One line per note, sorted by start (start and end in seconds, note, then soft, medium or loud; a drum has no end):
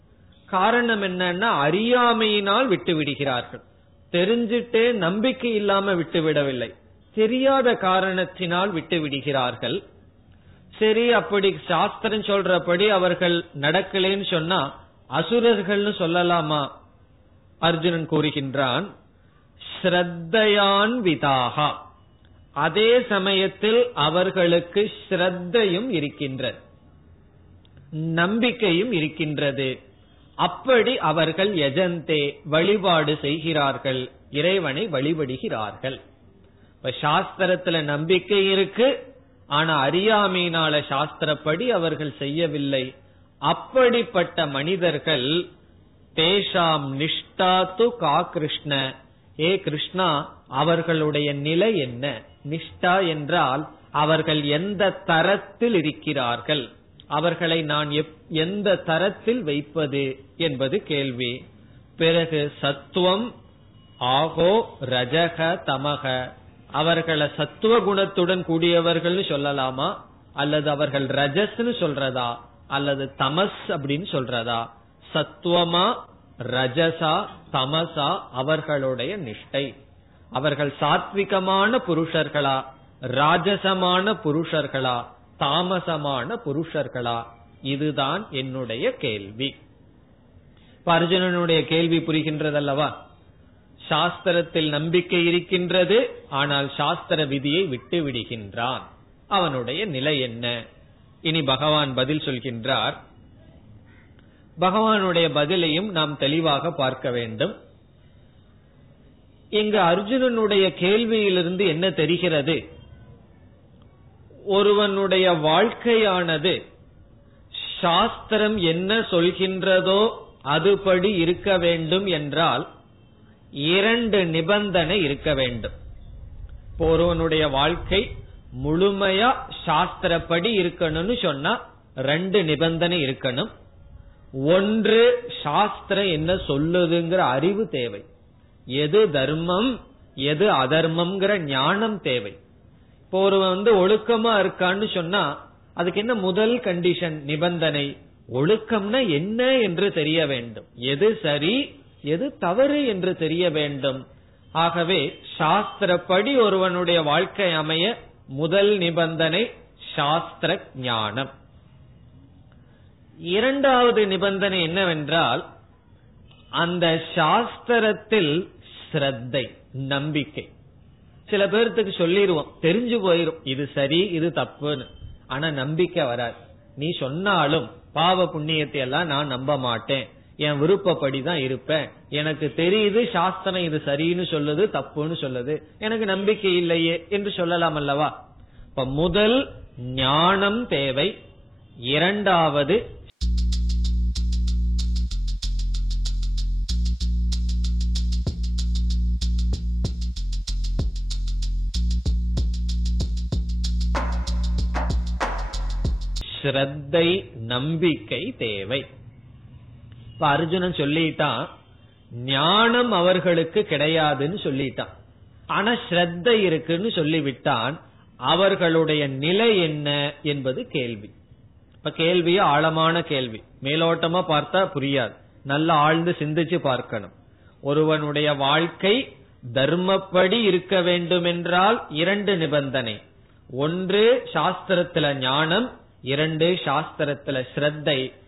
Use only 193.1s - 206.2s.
193.21 194.10 A#1 medium
193.21 shaker soft
193.38 shaker soft
193.53 shaker medium
193.69 shaker soft
193.85 shaker soft
194.16 195.05 A#1 medium
194.16 shaker medium
194.33 shaker soft
194.47 shaker soft
194.79 shaker medium
194.96 shaker soft
195.11 195.35 F1 medium
195.11 shaker soft
195.28 shaker soft
195.43 196.63 F1 medium
195.43 shaker medium
195.59 shaker soft
195.74 shaker soft
195.91 shaker soft
196.05 shaker medium
196.23 shaker soft
196.38 shaker soft
196.69 196.93 A#1 medium
196.69 shaker medium
196.85 shaker soft
197.00 198.21 A#1 medium
197.00 shaker soft
197.32 shaker medium
197.49 shaker soft
197.64 shaker soft
197.81 shaker soft
197.95 shaker medium
198.12 shaker soft
198.26 199.15 A#1 medium
198.26 kick loud
198.26 shaker soft
198.44 shaker soft
198.58 shaker medium
198.75 shaker soft
198.90 shaker soft
199.21 200.10 A#1 medium
199.21 shaker medium
199.38 shaker soft
199.53 kick medium
199.53 shaker soft
199.85 kick medium
199.85 shaker medium
200.01 shaker soft
200.16 200.40 F1 medium
200.16 shaker soft
200.33 shaker soft
200.48 201.68 F1 medium
200.48 shaker medium
200.64 shaker soft
200.79 kick loud
200.79 shaker soft
200.96 shaker soft
201.11 shaker medium
201.27 shaker soft
201.42 shaker soft
201.74 201.98 A#1 medium
201.74 shaker medium
201.91 shaker soft
202.06 203.26 A#1 medium
202.06 kick medium
202.06 shaker soft
202.37 kick loud
202.37 shaker medium
202.54 shaker soft
202.69 shaker soft
202.86 shaker soft
203.00 kick loud
203.00 shaker medium
203.17 shaker soft
203.32 204.21 A#1 medium
203.32 kick loud
203.32 shaker soft
203.49 shaker soft
203.64 shaker medium
203.81 shaker soft
203.96 clap medium
203.96 shaker soft
204.12 shaker soft
204.27 205.15 A#1 medium
204.27 shaker medium
204.44 shaker soft
204.58 kick medium
204.58 shaker soft
204.75 clap soft
204.75 shaker soft
204.90 kick loud
204.90 shaker medium
205.06 shaker soft
205.21 205.45 F1 medium
205.21 clap loud
205.21 shaker soft
205.38 shaker soft
205.53 206.21 F1 medium
205.53 shaker medium
205.70 shaker soft
205.85 kick loud
205.85 shaker soft
206.01 shaker soft
206.16 shaker medium